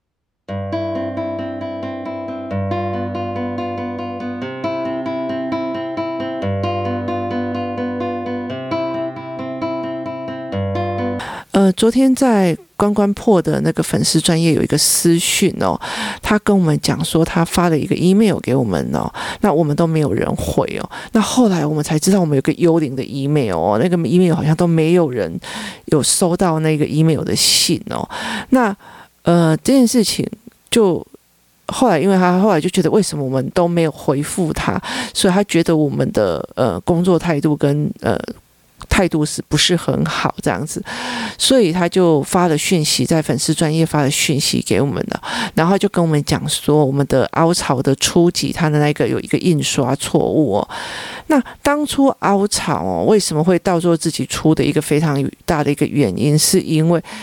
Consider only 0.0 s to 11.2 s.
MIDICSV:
0, 0, Header, 1, 2, 480
1, 0, Start_track
1, 0, Key_signature, 0, "major"
1, 0, Tempo, 669643
1, 353, Time_signature, 3, 2, 24, 8
1, 1788, Tempo, 641711
1, 3228, Tempo, 665927
1, 5148, Tempo, 700935
1, 6108, Tempo, 680272
1, 8019, End_track
2, 0, Start_track
2, 0, Title_t, "Nylon-string guitar"
2, 0, Program_c, 0, 24
2, 348, Note_on_c, 0, 43, 40
2, 519, Note_on_c, 0, 64, 51
2, 682, Note_on_c, 0, 60, 35
2, 773, Note_off_c, 0, 64, 0
2, 838, Note_on_c, 0, 64, 33
2, 985, Note_off_c, 0, 60, 0
2, 993, Note_on_c, 0, 60, 36
2, 1145, Note_off_c, 0, 64, 0
2, 1153, Note_on_c, 0, 64, 36
2, 1300, Note_off_c, 0, 60, 0
2, 1309, Note_on_c, 0, 60, 36
2, 1464, Note_off_c, 0, 64, 0
2, 1472, Note_on_c, 0, 64, 34
2, 1626, Note_off_c, 0, 60, 0
2, 1635, Note_on_c, 0, 60, 34
2, 1757, Note_off_c, 0, 43, 0
2, 1790, Note_off_c, 0, 64, 0
2, 1792, Note_off_c, 0, 60, 0
2, 1797, Note_on_c, 0, 43, 42
2, 1950, Note_on_c, 0, 65, 55
2, 2117, Note_on_c, 0, 59, 37
2, 2214, Note_off_c, 0, 65, 0
2, 2276, Note_on_c, 0, 65, 38
2, 2423, Note_off_c, 0, 59, 0
2, 2432, Note_on_c, 0, 59, 40
2, 2591, Note_off_c, 0, 65, 0
2, 2599, Note_on_c, 0, 65, 40
2, 2737, Note_off_c, 0, 59, 0
2, 2746, Note_on_c, 0, 59, 38
2, 2894, Note_off_c, 0, 65, 0
2, 2903, Note_on_c, 0, 65, 34
2, 3056, Note_off_c, 0, 59, 0
2, 3065, Note_on_c, 0, 59, 44
2, 3204, Note_off_c, 0, 43, 0
2, 3224, Note_off_c, 0, 65, 0
2, 3225, Note_on_c, 0, 48, 50
2, 3227, Note_off_c, 0, 59, 0
2, 3385, Note_on_c, 0, 64, 61
2, 3538, Note_on_c, 0, 60, 45
2, 3640, Note_off_c, 0, 64, 0
2, 3687, Note_on_c, 0, 64, 47
2, 3849, Note_off_c, 0, 60, 0
2, 3858, Note_on_c, 0, 60, 47
2, 4011, Note_off_c, 0, 64, 0
2, 4020, Note_on_c, 0, 64, 49
2, 4174, Note_off_c, 0, 60, 0
2, 4183, Note_on_c, 0, 60, 49
2, 4338, Note_off_c, 0, 64, 0
2, 4347, Note_on_c, 0, 64, 45
2, 4502, Note_off_c, 0, 60, 0
2, 4510, Note_on_c, 0, 60, 45
2, 4640, Note_off_c, 0, 48, 0
2, 4669, Note_off_c, 0, 64, 0
2, 4669, Note_on_c, 0, 43, 56
2, 4670, Note_off_c, 0, 60, 0
2, 4824, Note_on_c, 0, 65, 69
2, 4980, Note_on_c, 0, 59, 50
2, 5082, Note_off_c, 0, 65, 0
2, 5145, Note_on_c, 0, 65, 47
2, 5292, Note_off_c, 0, 59, 0
2, 5300, Note_on_c, 0, 59, 50
2, 5456, Note_off_c, 0, 65, 0
2, 5464, Note_on_c, 0, 65, 48
2, 5613, Note_off_c, 0, 59, 0
2, 5622, Note_on_c, 0, 59, 41
2, 5770, Note_off_c, 0, 65, 0
2, 5778, Note_on_c, 0, 65, 38
2, 5945, Note_off_c, 0, 59, 0
2, 5954, Note_on_c, 0, 59, 39
2, 6081, Note_off_c, 0, 43, 0
2, 6107, Note_off_c, 0, 65, 0
2, 6111, Note_off_c, 0, 59, 0
2, 6116, Note_on_c, 0, 48, 49
2, 6269, Note_on_c, 0, 64, 61
2, 6429, Note_on_c, 0, 60, 40
2, 6524, Note_off_c, 0, 64, 0
2, 6586, Note_on_c, 0, 64, 36
2, 6736, Note_off_c, 0, 60, 0
2, 6745, Note_on_c, 0, 60, 43
2, 6897, Note_off_c, 0, 64, 0
2, 6906, Note_on_c, 0, 64, 42
2, 7051, Note_off_c, 0, 60, 0
2, 7059, Note_on_c, 0, 60, 43
2, 7208, Note_off_c, 0, 64, 0
2, 7216, Note_on_c, 0, 64, 42
2, 7364, Note_off_c, 0, 60, 0
2, 7372, Note_on_c, 0, 60, 38
2, 7516, Note_off_c, 0, 48, 0
2, 7538, Note_off_c, 0, 60, 0
2, 7540, Note_off_c, 0, 64, 0
2, 7546, Note_on_c, 0, 43, 51
2, 7707, Note_on_c, 0, 65, 61
2, 7870, Note_on_c, 0, 59, 45
2, 7966, Note_off_c, 0, 65, 0
2, 8019, Note_off_c, 0, 43, 0
2, 8019, Note_off_c, 0, 59, 0
2, 8019, End_track
0, 0, End_of_file